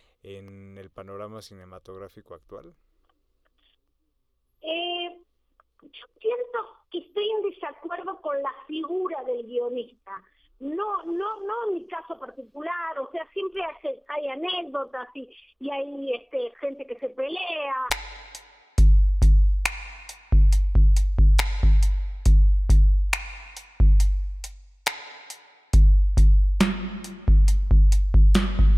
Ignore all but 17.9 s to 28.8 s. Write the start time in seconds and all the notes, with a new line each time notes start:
17.91 finger snap, closed hi-hat
18.35 closed hi-hat
18.78 kick, closed hi-hat
19.22 kick, closed hi-hat
19.65 finger snap, closed hi-hat
20.09 closed hi-hat
20.32 kick
20.53 closed hi-hat
20.75 kick
20.97 closed hi-hat
21.19 kick
21.39 finger snap, closed hi-hat
21.63 kick
21.83 closed hi-hat
22.26 kick, closed hi-hat
22.70 kick, closed hi-hat
23.13 finger snap, closed hi-hat
23.57 closed hi-hat
23.80 kick
24.00 closed hi-hat
24.44 closed hi-hat
24.86 finger snap, closed hi-hat
25.30 closed hi-hat
25.73 kick, closed hi-hat
26.17 kick, closed hi-hat
26.60 snare, closed hi-hat
27.04 closed hi-hat
27.28 kick
27.48 closed hi-hat
27.71 kick
27.92 closed hi-hat
28.14 kick
28.35 snare, closed hi-hat
28.59 kick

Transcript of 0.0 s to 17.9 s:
en el panorama cinematográfico actual? Eh, yo siento que estoy en desacuerdo con la figura del guionista. No, no, no en mi caso particular, o sea, siempre hay, hay anécdotas y, y hay este, gente que se pelea